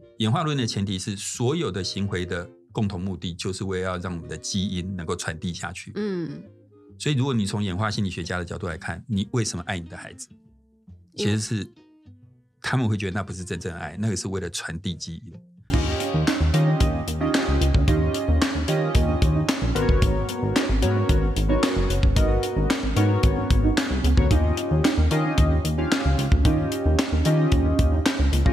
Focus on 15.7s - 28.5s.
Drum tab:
CC |x---------------|----------------|----------------|----------------|
HH |--x-x-x-x-x-x-x-|x-x-x-x-x-x-x-x-|x-x-x-x-x-x-x-x-|x-x-x-x-x-x-x-x-|
CP |----x-------x---|----x-------x---|----x-------x---|----x-------x---|
SD |----o-------o---|----o-------o---|----o-------o---|----o-------o---|
BD |o-------o------o|o-------o-o----o|o-------o------o|o-------o-o----o|

CC |----------------|----------------|
HH |x-x-x-x-x-x-x-x-|x-x-x-x-x-x-x-x-|
CP |----x-------x---|----x-------x---|
SD |----o-------o---|----o-------o---|
BD |o-------o------o|o-------o-o----o|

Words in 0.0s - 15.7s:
演化论的前提是，所有的行为的共同目的就是为了要让我们的基因能够传递下去。嗯，所以，如果你从演化心理学家的角度来看，你为什么爱你的孩子？其实是他们会觉得那不是真正的爱，那个是为了传递基因。